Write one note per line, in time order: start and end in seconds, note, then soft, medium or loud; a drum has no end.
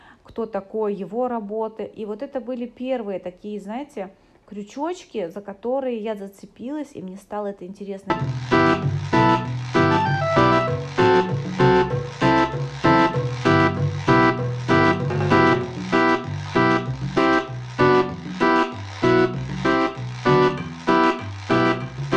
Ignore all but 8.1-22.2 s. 8.20 8.45 E1 medium
8.20 high conga soft
8.20 low conga medium
8.20 long guiro medium
8.51 8.64 G1 medium
8.51 8.73 B3 medium
8.51 8.74 E4 medium
8.51 8.74 G4 medium
8.51 high conga medium
8.51 short guiro medium
8.66 high conga medium
8.66 short guiro medium
8.82 9.07 G1 loud
8.82 high conga soft
8.82 low conga medium
8.82 long guiro medium
9.13 9.38 B1 loud
9.13 9.35 B3 medium
9.13 9.35 E4 medium
9.13 9.35 A4 medium
9.13 high conga medium
9.13 low conga medium
9.13 short guiro medium
9.29 short guiro medium
9.44 9.69 E1 loud
9.44 high conga soft
9.44 long guiro medium
9.75 9.88 G1 loud
9.75 9.97 B3 medium
9.75 9.97 E4 medium
9.75 9.97 G4 medium
9.75 high conga medium
9.75 short guiro medium
9.91 10.05 A5 medium
9.91 high conga medium
9.91 short guiro medium
10.05 10.31 G1 loud
10.05 10.20 G5 medium
10.05 high conga soft
10.05 low conga medium
10.05 long guiro medium
10.21 10.36 E5 medium
10.36 10.61 B1 loud
10.36 10.58 B3 medium
10.36 10.58 E4 medium
10.36 10.59 G4 medium
10.36 10.51 D5 medium
10.36 high conga loud
10.36 short guiro medium
10.52 10.66 E5 medium
10.52 short guiro medium
10.68 10.93 F#1 medium
10.68 cowbell loud
10.68 high conga soft
10.68 long guiro medium
10.98 11.11 A1 loud
10.98 11.20 C4 medium
10.98 11.20 F#4 medium
10.98 11.20 A4 medium
10.98 cowbell medium
10.98 high conga loud
10.98 short guiro medium
11.14 high conga medium
11.14 short guiro medium
11.29 11.54 A1 medium
11.29 cowbell medium
11.29 high conga soft
11.29 low conga medium
11.29 long guiro medium
11.45 high conga medium
11.59 11.85 C2 loud
11.59 11.81 C4 medium
11.59 11.82 F#4 medium
11.59 11.82 A4 medium
11.59 cowbell medium
11.59 high conga loud
11.59 low conga medium
11.59 short guiro medium
11.75 short guiro medium
11.90 12.16 A1 medium
11.90 cowbell loud
11.90 high conga soft
11.90 low conga medium
11.90 long guiro medium
12.21 12.35 C2 loud
12.21 12.44 C4 medium
12.21 12.44 E4 medium
12.21 12.44 A4 medium
12.21 cowbell medium
12.21 high conga loud
12.21 short guiro medium
12.36 short guiro medium
12.52 12.78 C2 medium
12.52 cowbell medium
12.52 high conga soft
12.52 low conga medium
12.52 long guiro medium
12.83 13.09 E2 loud
12.83 13.06 C4 medium
12.83 13.06 E4 medium
12.83 13.06 A4 loud
12.83 cowbell medium
12.83 high conga medium
12.83 low conga medium
12.83 short guiro medium
12.98 short guiro medium
13.13 13.40 E1 loud
13.13 cowbell loud
13.13 high conga soft
13.13 low conga medium
13.13 long guiro medium
13.45 13.58 G1 loud
13.45 13.67 B3 medium
13.45 13.67 E4 medium
13.45 13.67 G4 medium
13.45 cowbell medium
13.45 high conga medium
13.45 short guiro medium
13.59 high conga medium
13.59 short guiro medium
13.75 14.01 G1 medium
13.75 cowbell medium
13.75 high conga soft
13.75 low conga medium
13.75 long guiro medium
14.06 14.32 B1 loud
14.06 14.29 B3 medium
14.06 14.29 E4 medium
14.06 14.30 G4 loud
14.06 cowbell medium
14.06 high conga medium
14.06 low conga medium
14.06 short guiro medium
14.22 short guiro medium
14.37 14.63 E1 loud
14.37 cowbell medium
14.37 high conga soft
14.37 long guiro medium
14.68 14.82 G1 loud
14.68 14.91 B3 medium
14.68 14.91 E4 medium
14.68 14.91 G4 medium
14.68 cowbell medium
14.68 high conga medium
14.68 high timbale medium
14.68 short guiro medium
14.80 high timbale medium
14.84 high conga medium
14.84 short guiro medium
15.00 15.13 G1 loud
15.00 cowbell medium
15.00 high conga soft
15.00 low conga medium
15.00 long guiro medium
15.10 low timbale medium
15.16 15.30 G1 loud
15.20 low timbale medium
15.30 15.45 F#1 medium
15.30 15.52 B3 medium
15.30 15.53 E4 medium
15.30 15.53 G4 loud
15.30 cowbell medium
15.30 high conga medium
15.30 low conga medium
15.30 low timbale medium
15.30 short guiro medium
15.45 15.61 E1 medium
15.45 short guiro medium
15.52 low timbale medium
15.61 16.11 E1 medium
15.61 long guiro medium
15.77 high conga medium
15.92 16.14 B3 medium
15.92 16.14 E4 medium
15.92 16.15 G4 medium
15.92 high conga medium
15.92 short guiro medium
16.08 short guiro medium
16.24 16.49 G1 medium
16.24 high conga soft
16.24 long guiro medium
16.54 16.68 B1 loud
16.54 16.77 B3 medium
16.54 16.77 E4 medium
16.54 16.77 G4 medium
16.54 high conga medium
16.54 short guiro medium
16.69 short guiro medium
16.86 17.36 C2 medium
16.86 high conga soft
16.86 long guiro medium
17.01 high conga medium
17.01 low conga medium
17.16 17.38 C4 medium
17.16 17.39 E4 medium
17.16 17.39 G4 medium
17.16 high conga medium
17.16 short guiro medium
17.32 short guiro medium
17.47 17.72 B1 medium
17.47 high conga soft
17.47 long guiro medium
17.78 17.91 F#2 medium
17.78 18.00 B3 medium
17.78 18.01 D4 medium
17.78 18.01 F#4 loud
17.78 high conga medium
17.78 low conga medium
17.78 short guiro medium
17.94 short guiro medium
18.09 18.59 E2 medium
18.09 high conga soft
18.09 long guiro medium
18.25 high conga medium
18.40 18.62 B3 medium
18.40 18.63 E4 medium
18.40 18.63 G4 medium
18.40 high conga medium
18.40 short guiro medium
18.56 short guiro medium
18.71 18.96 G2 medium
18.71 high conga soft
18.71 long guiro medium
19.02 19.15 B1 medium
19.02 19.24 B3 medium
19.02 19.24 E4 medium
19.02 19.25 F#4 medium
19.02 high conga medium
19.02 short guiro medium
19.18 high conga medium
19.18 short guiro medium
19.33 19.83 C2 medium
19.33 high conga soft
19.33 long guiro medium
19.49 high conga medium
19.49 low conga medium
19.65 19.86 C4 medium
19.65 19.86 E4 medium
19.65 19.86 G4 medium
19.65 high conga medium
19.65 short guiro medium
19.80 short guiro medium
19.95 20.20 B1 medium
19.95 high conga soft
19.95 long guiro medium
20.25 20.39 D2 medium
20.25 20.48 B3 medium
20.25 20.48 D4 medium
20.25 20.48 F#4 medium
20.25 high conga medium
20.25 low conga medium
20.25 short guiro medium
20.41 high conga medium
20.41 short guiro medium
20.57 21.07 E2 medium
20.57 high timbale medium
20.57 long guiro medium
20.87 21.10 B3 medium
20.87 21.10 E4 medium
20.87 21.10 G4 medium
20.87 high conga medium
20.87 high timbale medium
20.87 short guiro medium
21.03 high timbale medium
21.03 short guiro medium
21.19 21.44 G2 medium
21.19 high conga soft
21.19 high timbale medium
21.19 long guiro medium
21.49 21.62 B1 loud
21.49 21.72 B3 medium
21.49 21.72 E4 medium
21.49 21.72 G4 medium
21.49 high conga medium
21.49 high timbale medium
21.49 low timbale medium
21.49 short guiro medium
21.65 high timbale medium
21.65 short guiro medium
21.80 22.16 C2 medium
21.80 high conga soft
21.80 high timbale medium
21.80 long guiro medium
21.98 low conga medium
22.11 22.16 C4 medium
22.11 22.16 E4 medium
22.11 22.16 G4 medium
22.11 high conga medium
22.11 high timbale medium
22.11 short guiro medium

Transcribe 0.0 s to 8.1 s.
кто такой, его работы. И вот это были первые такие, знаете, крючочки, за которые я зацепилась, и мне стало это интересно.